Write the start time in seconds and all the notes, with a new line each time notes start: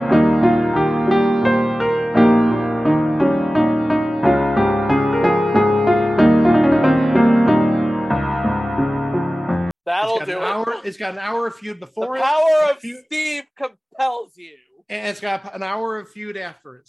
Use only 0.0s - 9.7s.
Already playing: C#2 A#2 C#3 F3 A#3 C4 C#4 F4
0.09 D#2 G3 A#3 D#4
0.41 A#2 F4
0.73 D#3 G4
1.07 G3
1.11 G4
1.42 A#2 C5
1.80 A#4
2.14 A#1 A#3 D#4 G4
2.50 A#2
2.85 D#3 D#4
3.20 G3 C#4
3.55 A#2 D#4
3.90 D#4
4.23 C#2 G#3 C#4 F4
4.56 G#2 G4
4.89 C#3 G#4
5.13 A#4
5.23 F3 G#4
5.54 G#2 G#4
5.87 F4
6.18 D#2 G3 A#3 D#4
6.45 A#2 F4
6.54 D#4
6.64 C#4
6.72 D#4
6.83 D#3 C4
7.14 G3 A#3
7.46 A#2 G3 A#3 D#4
8.10 C#2
8.44 G#2
8.78 C#3
9.14 F3
9.49 F2